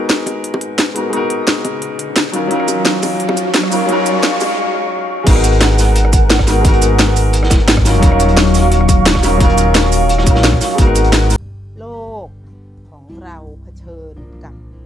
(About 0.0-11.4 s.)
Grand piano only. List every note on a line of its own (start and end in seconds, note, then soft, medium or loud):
0.00 0.92 G#3 medium
0.00 0.93 B3 medium
0.00 0.94 D#4 medium
0.00 0.95 F#4 medium
0.00 0.95 A#4 medium
0.94 1.08 G#3 medium
0.94 1.10 B3 medium
0.94 1.11 D#4 medium
0.94 1.11 F#4 medium
0.94 1.12 A#4 medium
1.09 2.30 G#3 medium
1.09 2.31 B3 medium
1.09 2.32 D#4 medium
1.14 2.32 F#4 medium
1.14 2.33 A#4 loud
2.32 2.46 F#3 medium
2.32 2.47 C#4 medium
2.32 2.49 D#4 medium
2.32 2.49 F4 medium
2.32 2.50 A#4 medium
2.47 3.68 F#3 medium
2.47 3.69 C#4 medium
2.47 3.69 D#4 medium
2.52 3.70 F4 medium
2.52 3.71 A#4 loud
3.70 3.84 F#3 medium
3.70 3.86 C#4 medium
3.70 3.87 D#4 medium
3.70 3.87 F4 medium
3.70 3.88 A#4 medium
3.85 4.56 F#3 medium
3.85 4.57 C#4 medium
3.85 4.58 D#4 medium
3.91 4.59 F4 medium
3.91 4.59 A#4 loud
5.23 6.44 G#3 medium
5.23 6.45 B3 medium
5.23 6.45 D#4 medium
5.28 6.46 F#4 medium
5.28 6.47 A#4 loud
6.46 6.60 G#3 medium
6.46 6.61 B3 medium
6.46 6.63 D#4 medium
6.46 6.63 F#4 medium
6.46 6.64 A#4 medium
6.61 7.82 G#3 medium
6.61 7.82 B3 medium
6.61 7.83 D#4 medium
6.66 7.84 F#4 medium
6.66 7.85 A#4 loud
7.84 7.98 F#3 medium
7.84 8.00 C#4 medium
7.84 8.01 D#4 medium
7.84 8.01 F4 medium
7.84 8.01 A#4 medium
7.99 9.20 F#3 medium
7.99 9.21 C#4 medium
7.99 9.21 D#4 medium
8.04 9.22 F4 medium
8.04 9.23 A#4 loud
9.22 9.35 F#3 medium
9.22 9.37 C#4 medium
9.22 9.39 D#4 medium
9.22 9.39 F4 medium
9.22 9.39 A#4 medium
9.37 10.22 F#3 medium
9.37 10.23 C#4 medium
9.37 10.25 D#4 medium
9.42 10.26 F4 medium
9.42 10.27 A#4 loud
10.23 10.75 F#3 medium
10.23 10.76 C#4 medium
10.23 10.76 D#4 medium
10.28 10.77 F4 medium
10.28 10.78 A#4 medium
10.75 11.36 G#3 medium
10.75 11.36 B3 medium
10.75 11.36 D#4 medium
10.80 11.36 F#4 medium
10.80 11.36 A#4 loud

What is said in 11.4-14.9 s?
โลกของเราเผชิญกับ